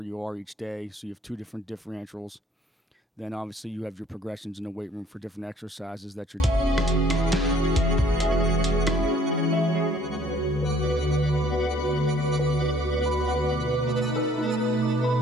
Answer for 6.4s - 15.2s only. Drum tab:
HH |x---x-x-x---x---|x---x-x---------|----------------|----------------|
SD |---r--r-o-------|------r---------|----------------|----------------|
BD |o-------------o-|----------------|----------------|----------------|

HH |----------------|
SD |----------------|
BD |----------------|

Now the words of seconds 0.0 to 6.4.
you are each day. So you have two different differentials. Then obviously you have your progressions in the weight room for different exercises that you're